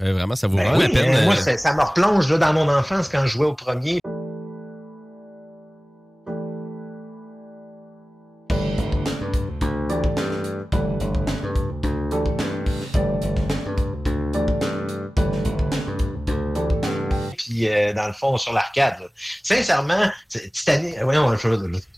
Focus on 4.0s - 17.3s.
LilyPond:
<<
  \new Staff \with { instrumentName = "Grand piano" } { \time 4/4 \key g \major \tempo 4 = 108 << { r1 | r1 | r1 | r1 |
r1 | r2 r8 d''8 fis''8 g''8 | } \\ { <e a d' g' b'>1 | <e a d' g' b'>1 | <e a d' g' b'>4. r4 <e a d' g' d''>4 r8 | <e a d' g' b'>4. r4 <e a d' g' a'>4 r8 |
<e a d' g' d''>4. r4 <e a d' g' d''>4 r8 | <e a d' g' b'>4. r4 <e a d' g' a'>4 r8 | } >> }
  \new Staff \with { instrumentName = "Slap bass" } { \clef bass \time 4/4 \key g \major r1 | r1 | g,,8 g,,8. g,8 d,16 d,4 g,4 | g,,8 g,,8. g,8 d,16 d,4 g,4 |
g,,8 g,,8. g,8 d,16 d,4 g,4 | g,,8 g,,8. g,8 d,16 d,4 g,4 | }
  \new DrumStaff \with { instrumentName = "Drums" } \drummode { \time 4/4 r4 r4 r4 r4 | r4 r4 r4 r4 | <cymc bd>8 hh16 bd16 <hh sn>8 <hh bd>8 <hh bd>8 hh16 bd16 <hh sn>16 sn16 hh8 | <hh bd>8 hh16 bd16 <hh sn>8 <hh bd>8 <hh bd>8 hh16 bd16 <hh sn>8 <hho bd>16 sn16 |
<hh bd>8 hh16 <bd sn>16 <hh sn>8 <hh bd>8 <hh bd>8 hh16 bd16 <hh sn>8 hh8 | <hh bd>16 sn16 hh16 bd16 <hh sn>8 <hh bd>8 <hh bd>8 hh16 bd16 <hh sn>8 <hho bd>8 | }
>>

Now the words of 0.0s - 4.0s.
Euh, vraiment, ça vaut Ben vraiment oui, la peine. euh, moi, euh, ça, me replonge là, dans mon enfance quand je jouais au premier,